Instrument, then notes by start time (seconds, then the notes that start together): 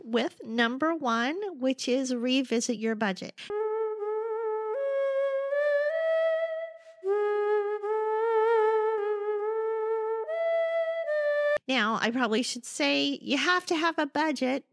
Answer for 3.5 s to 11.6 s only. shakuhachi
Already playing: G#4
3.60 A4
3.98 A4
4.74 C#5
5.51 D5
5.90 E5
7.04 G#4
7.81 A4
8.98 G#4
9.40 A4
10.26 E5
11.06 D5